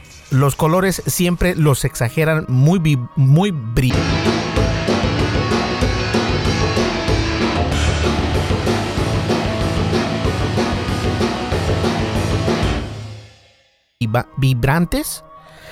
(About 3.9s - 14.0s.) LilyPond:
<<
  \new Staff \with { instrumentName = "Lead electric guitar" } { \time 4/4 \key d \major \tempo 4 = 190 cis'8 e'4 r2 d'8 | d'8 fis'4. fis'8 b'4 a'8~ | a'16 fis'8. e'2~ e'8 r8 | r1 |
r1 | r1 | r1 | r1 | }
  \new Staff \with { instrumentName = "Distorted electric guitar" } { \clef bass \time 4/4 \key d \major <a, e a>8 <a, e a>8 <a, e a>8 <a, e a>8 <a, e a>8 <a, e a>8 <a, e a>8 <a, e a>8 | <b, fis b>8 <b, fis b>8 <b, fis b>8 <b, fis b>8 <b, fis b>8 <b, fis b>8 <b, fis b>8 <b, fis b>8 | <a, e a>8 <a, e a>8 <a, e a>8 <a, e a>8 <d, a, d>8 <d, a, d>8 <d, a, d>8 <d, a, d>8 | <d, a, d>8 <d, a, d>8 <d, a, d>8 <d, a, d>8 <d, a, d>8 <d, a, d>8 <d, a, d>8 <d, a, d>8 |
<a, e a>8 <a, e a>8 <a, e a>8 <a, e a>8 <a, e a>8 <a, e a>8 <a, e a>8 <a, e a>8 | <b, fis b>8 <b, fis b>8 <b, fis b>8 <b, fis b>8 <b, fis b>8 <b, fis b>8 <b, fis b>8 <b, fis b>8 | <a, e a>8 <a, e a>8 <a, e a>8 <a, e a>8 <a, e a>8 <a, e a>8 <a, e a>8 <d, a, d>8 | r1 | }
  \new Staff \with { instrumentName = "Distorted electric guitar" } { \clef bass \time 4/4 \key d \major <a, e a>8 <a, e a>8 <a, e a>8 <a, e a>8 <a, e a>8 <a, e a>8 <a, e a>8 <a, e a>8 | <b, fis b>8 <b, fis b>8 <b, fis b>8 <b, fis b>8 <b, fis b>8 <b, fis b>8 <b, fis b>8 <b, fis b>8 | <a, e a>8 <a, e a>8 <a, e a>8 <a, e a>8 <d, a, d>8 <d, a, d>8 <d, a, d>8 <d, a, d>8 | <d, a, d>8 <d, a, d>8 <d, a, d>8 <d, a, d>8 <d, a, d>8 <d, a, d>8 <d, a, d>8 <d, a, d>8 |
<a, e a>8 <a, e a>8 <a, e a>8 <a, e a>8 <a, e a>8 <a, e a>8 <a, e a>8 <a, e a>8 | <b, fis b>8 <b, fis b>8 <b, fis b>8 <b, fis b>8 <b, fis b>8 <b, fis b>8 <b, fis b>8 <b, fis b>8 | <a, e a>8 <a, e a>8 <a, e a>8 <a, e a>8 <a, e a>8 <a, e a>8 <a, e a>8 <d, a, d>8 | r1 | }
  \new Staff \with { instrumentName = "Picked electric bass" } { \clef bass \time 4/4 \key d \major a,,4 a,,4 a,,8 a,,8 g,8 a,,8 | b,,4 b,,4 b,,8 b,,8 a,8 g,,8 | a,,4 e,,4 d,,8 d,,8 b,,8 d,,8 | d,,8 d,,8 d,,8 d,,8 d,,8 d,,8 gis,,4 |
a,,8 a,,8 a,,8 a,8 a,,8 a,,8 a,,8 a,,8 | b,,8 b,,8 b,,8 b,,8 b,,8 b,,8 b,,4 | a,,8 a,,8 a,,8 a,8 a,,8 a,,8 a,,8 d,,8 | r1 | }
  \new DrumStaff \with { instrumentName = "Drums" } \drummode { \time 4/4 <cymc bd>8 bd8 <cymc sn>4 <cymc bd>4 <cymc sn>8 bd8 | <cymc bd>8 bd8 <cymc sn>4 <cymc bd>4 <cymc sn>8 bd8 | <cymc bd>8 bd8 <cymc sn>4 <cymc bd>4 sn8 tomfh8 | <cymc bd>8 bd8 <hho sn>8 bd8 <hho bd>8 bd8 <hho sn>4 |
<hho bd>8 bd8 <hho sn>8 bd8 <hho bd>8 bd8 <hho sn>4 | <hho bd>8 bd8 <hho sn>8 bd8 <hho bd>8 bd8 <hho sn>4 | <hho bd>8 bd8 <hho sn>8 bd8 <hho bd>8 bd8 <hho sn>8 <cymc bd>8 | r4 r4 r4 r4 | }
>>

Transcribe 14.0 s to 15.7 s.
vibrantes.